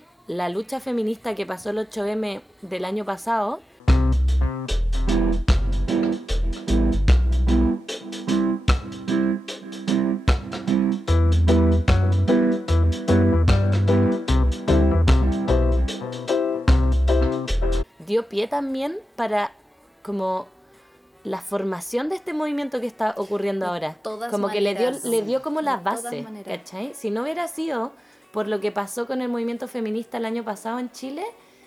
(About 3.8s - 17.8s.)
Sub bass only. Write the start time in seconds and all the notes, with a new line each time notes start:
3.89 C2
4.70 E1
5.49 F#1
6.29 E1
6.69 A1
6.93 G1
7.09 B1
11.09 E2
11.89 F#2
12.69 E2
13.09 F#2
13.33 E2
13.49 G2
14.29 C2
14.70 D2
14.94 E2
15.09 C2
15.49 B1
16.69 C2
17.49 E1